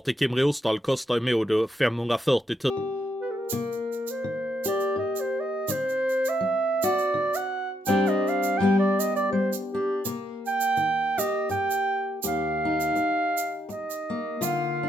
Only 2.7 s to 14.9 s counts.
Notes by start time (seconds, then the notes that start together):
Already playing: B3 G4
2.77 D3
3.22 B4
3.31 A4
3.38 A#4
3.50 C3 A#3, shaker
3.72 shaker
3.92 shaker
4.07 C5, shaker
4.24 D#3
4.64 G4 D5, shaker
4.80 shaker
4.96 G2 D#5
5.16 shaker
5.20 C5
5.40 D#5
5.68 D3 C4 C5, shaker
5.89 shaker
6.09 shaker
6.25 E5, shaker
6.41 F#3
6.82 F#4 D5, shaker
6.98 shaker
7.14 D3
7.34 F#5, shaker
7.86 G2 G3 C4 D4 G4 G5, shaker
8.06 D#5, shaker
8.27 F5, shaker
8.43 shaker
8.58 G2 G3 B3 G5
8.62 D4 G4
8.79 D5
8.99 D#5, shaker
9.16 D5, shaker
9.32 G3 C5
9.53 shaker
9.74 D4 G4
10.05 C3 A#3, shaker
10.46 G5, shaker
10.61 shaker
10.76 D#3, shaker
11.18 G4 D#5, shaker
11.49 G2 G5, shaker
11.71 shaker
12.23 D#2 G4 F5, shaker
12.65 D#4
12.80 shaker
12.95 muted steel-string acoustic guitar stroke, shaker
13.37 shaker
13.69 D#5, muted steel-string acoustic guitar stroke, shaker
13.90 shaker
14.10 A#3
14.41 D3 F4 F5, shaker
14.83 D4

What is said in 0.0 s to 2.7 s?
till Kim Rosdahl kostar i Modo 540